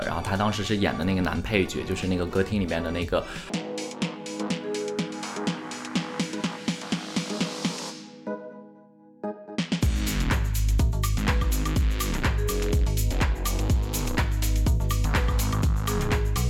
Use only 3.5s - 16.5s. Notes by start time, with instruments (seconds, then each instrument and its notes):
Already playing: ambient pad G#3 B3 D#4 B4 G#5, riser
3.54 detuned saw bass G#1, vibraphone B4, snare, closed hi-hat
3.78 open hi-hat
3.91 detuned saw bass G#1, closed hi-hat
4.02 snare, closed hi-hat
4.26 open hi-hat
4.40 detuned saw bass G#1, synth stab G#3 D#4 B4, closed hi-hat
4.50 snare, closed hi-hat
4.64 vibraphone G#4
4.74 vibraphone G#4, open hi-hat
4.88 closed hi-hat
4.99 snare, closed hi-hat
5.12 open hi-hat
5.23 detuned saw bass F#1, open hi-hat
5.36 synth stab G#3 D#4 G#4, closed hi-hat
5.47 snare, closed hi-hat
5.61 detuned saw bass B1
5.71 open hi-hat
5.85 detuned saw bass G#1, closed hi-hat
5.95 detuned saw bass G#1, snare, closed hi-hat
6.20 snare, open hi-hat
6.33 synth stab G#3 D#4 B4, closed hi-hat
6.44 detuned saw bass A1, snare, closed hi-hat
6.68 snare, open hi-hat
6.81 detuned saw bass G#1, closed hi-hat
6.92 snare, closed hi-hat
7.06 detuned saw bass G#1
7.16 snare, open hi-hat
7.30 synth stab G#3 D#4 G#4, closed hi-hat
7.41 detuned saw bass G#1, vibraphone B4, snare, closed hi-hat
7.65 snare, open hi-hat
7.78 detuned saw bass G#1, closed hi-hat
8.27 synth stab G#3 D#4 B4
9.23 synth stab G#3 D#4 G#4
9.58 snare
9.72 snare
9.82 detuned saw bass G#1, ambient pad B3 D#4 B4, kick, closed hi-hat, crash, impact, shaker
9.96 shaker
10.07 snare, closed hi-hat, open hi-hat, shaker
10.20 closed hi-hat, shaker
10.31 fm bass G#1, kick, snare, clap, closed hi-hat, shaker
10.44 snare, shaker
10.55 closed hi-hat, open hi-hat, shaker
10.68 snare, closed hi-hat, shaker
10.79 fm bass A1, kick, closed hi-hat, shaker
10.92 fm bass G#1, closed hi-hat, shaker
11.04 closed hi-hat, open hi-hat, high woodblock, shaker
11.17 detuned saw bass G#1, closed hi-hat, shaker
11.28 vibraphone B4, kick, snare, clap, closed hi-hat, open hi-hat, shaker
11.41 kick, snare, high woodblock, shaker
11.52 closed hi-hat, open hi-hat, shaker
11.65 detuned saw bass G#1, closed hi-hat, high woodblock, shaker
11.76 detuned saw bass G#1, kick, closed hi-hat, shaker
11.91 shaker
12.00 closed hi-hat, open hi-hat, high woodblock, shaker
12.14 clap, closed hi-hat, shaker
12.24 fm bass G#1, kick, snare, clap, closed hi-hat, shaker
12.38 vibraphone G#4, shaker
12.48 detuned saw bass F#1, vibraphone G#4, closed hi-hat, open hi-hat, high woodblock, shaker
12.62 snare, closed hi-hat, shaker
12.73 kick, closed hi-hat, shaker
12.86 fm bass G#1, open hi-hat, shaker
12.97 closed hi-hat, open hi-hat, shaker
13.10 detuned saw bass F#1, closed hi-hat, shaker
13.21 kick, snare, clap, closed hi-hat, shaker
13.36 shaker
13.45 closed hi-hat, open hi-hat, high woodblock, shaker
13.59 detuned saw bass G#1, closed hi-hat, shaker
13.70 detuned saw bass G#1, kick, closed hi-hat, shaker
13.83 shaker
13.94 snare, closed hi-hat, open hi-hat, shaker
14.06 closed hi-hat, shaker
14.18 fm bass G#1, kick, snare, clap, closed hi-hat, shaker
14.32 snare, shaker
14.42 snare, closed hi-hat, open hi-hat, shaker
14.56 snare, closed hi-hat, shaker
14.66 fm bass A1, kick, closed hi-hat, shaker
14.80 fm bass G#1, snare, shaker
14.90 closed hi-hat, open hi-hat, high woodblock, shaker
15.04 detuned saw bass G#1, closed hi-hat, shaker
15.15 vibraphone B4, kick, snare, clap, closed hi-hat, open hi-hat, shaker
15.28 kick, snare, high woodblock, shaker
15.39 closed hi-hat, open hi-hat, shaker
15.52 detuned saw bass G#1, closed hi-hat, high woodblock, shaker
15.63 detuned saw bass G#1, kick, closed hi-hat, shaker
15.76 shaker
15.87 vibraphone G#4, closed hi-hat, open hi-hat, high woodblock, shaker
16.01 vibraphone G#4, clap, closed hi-hat, shaker
16.12 fm bass G#1, kick, snare, clap, closed hi-hat, shaker
16.25 shaker
16.36 fm bass B1, closed hi-hat, open hi-hat, high woodblock, shaker